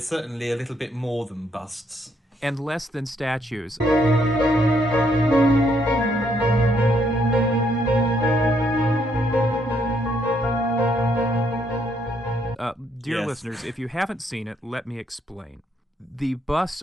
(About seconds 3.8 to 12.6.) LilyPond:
<<
  \new Staff \with { instrumentName = "Violin section" } { \time 4/4 \key aes \mixolydian \tempo 4 = 82 << { ces''''2~ ces''''8 r4. | r1 | r1 | } \\ { bes'''2.~ bes'''8 r8 | r1 | r1 | } >> }
  \new Staff \with { instrumentName = "Celesta" } { \time 4/4 \key aes \mixolydian c''''4. r4. aes'''4~ | aes'''2 aes'''2~ | aes'''8 des'''8 <f'' f'''>2. | }
  \new Staff \with { instrumentName = "Violin section" } { \time 4/4 \key aes \mixolydian f''1 | aes''1 | aes''2.~ aes''8 r8 | }
  \new Staff \with { instrumentName = "Violin section" } { \time 4/4 \key aes \mixolydian <bes' des''>16 <bes' des''>16 bes'16 <bes' des''>16 <bes' des''>16 r16 <bes' des''>16 <bes' des''>16 <bes' des''>16 <bes' des''>16 bes'16 <bes' des''>16 r16 bes'16 <bes' des''>16 <bes' des''>16 | <bes' c''>16 <bes' c''>16 bes'16 <bes' c''>16 <bes' c''>16 r16 <bes' c''>16 <bes' c''>16 <bes' c''>16 <bes' c''>16 bes'16 <bes' c''>16 r16 bes'16 <bes' c''>16 <bes' c''>16 | <bes' c''>16 <bes' c''>16 bes'16 <bes' c''>16 <bes' c''>16 r16 <bes' c''>16 <bes' c''>16 <bes' c''>16 <bes' c''>16 bes'16 <bes' c''>16 r16 bes'16 <bes' c''>16 <bes' c''>16 | }
  \new Staff \with { instrumentName = "Cello section" } { \time 4/4 \key aes \mixolydian ees'2 des'4 aes4 | bes2 ees'4 c'4 | bes2.~ bes8 r8 | }
  \new Staff \with { instrumentName = "Double bass section" } { \clef bass \time 4/4 \key aes \mixolydian bes,,16 bes,,16 bes,,16 bes,,16 bes,,16 r16 bes,,16 bes,,16 bes,,16 bes,,16 bes,,16 bes,,16 r16 bes,,16 bes,,16 bes,,16 | bes,,16 bes,,16 bes,,16 bes,,16 bes,,16 r16 bes,,16 bes,,16 bes,,16 bes,,16 bes,,16 bes,,16 r16 bes,,16 bes,,16 bes,,16 | bes,,16 bes,,16 bes,,16 bes,,16 bes,,16 r16 bes,,16 bes,,16 bes,,16 bes,,16 bes,,16 bes,,16 r16 bes,,16 bes,,16 bes,,16 | }
>>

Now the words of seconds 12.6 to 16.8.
Uh, dear Yes. listeners, if you haven't seen it, let me explain. The busts